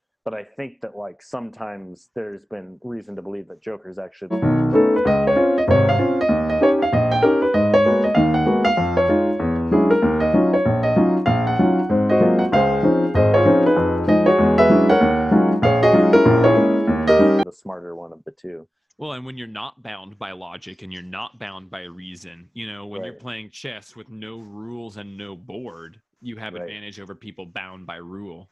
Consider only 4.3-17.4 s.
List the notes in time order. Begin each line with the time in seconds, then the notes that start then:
Already playing: C#5
4.42 B1 D#3
4.73 A3 B3 C#4 D#4 A4
4.96 B4
5.05 C#2 D#5
5.27 C#5
5.36 C4 C#4 F4
5.58 D#5
5.68 G#1 C3 C#5
5.89 F5
5.98 C4 C#4 F4
6.21 D#5
6.29 D#2
6.50 D#5
6.61 C#4 D#4 G4 C#5
6.82 F5
6.93 A#1 D#5
7.11 G5
7.23 C#4 D#4 G4 A#4
7.42 B4
7.54 G#2 D#5
7.74 C#5
7.85 G#3 A#3 B3 F#4
8.04 D#5
8.15 D#2 D#3 F5
8.34 F#5
8.46 G#3 A#3 B3 F#4
8.65 F5
8.77 F2
8.97 C#5
9.08 G#3 D#4 F4
9.39 E2
9.71 F#3 G#3 C#4 D4 E4 G#4
9.91 A#4
10.02 D#2
10.20 D#5
10.34 F#3 C#4 D#4 F4
10.53 C#5
10.66 A#1
10.83 D#5
10.96 F#3 C#4 D#4 F4
11.26 A#1 F5
11.47 F#5
11.59 F#3 C#4 D#4 F4
11.89 G#2 C4
12.09 F#4 C5 D#5
12.20 F#3 G#3 A#3 C4 F4
12.39 F#5
12.52 C#2 G#4 C5 F5
12.83 F3 C4 C#4 D#4
13.14 G#1 G#4 C5 D#5
13.34 F4 G#4 C#5
13.45 F3 C4 C#4 D#4
13.66 D#4 G#4 B4
13.77 F2
14.08 F3 G#3 D#4 D#5
14.26 F#4 G#4 C#5
14.38 E2 G#3
14.58 G#4 B4 E5
14.70 F#3 G#3 C#4 D4 E4
14.89 A#4 C#5 F#5
15.01 D#2
15.31 F#3 G#3 C#4 D#4 F4
15.62 A#1 G#4 C#5 F5
15.83 F#4 G#4 D#5
15.93 F#3 G#3 C#4 D#4 F4
16.13 C#4 E4 A#4
16.25 A#1 A#2
16.44 E4 G#4 C#5
16.56 G#3 A#3 C#4
16.88 D#2
17.08 G4 A#4 D#5
17.19 G3 C#4 D#4
17.39 G5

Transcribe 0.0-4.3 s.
But i think that like sometimes there's been reason to believe that joker is actually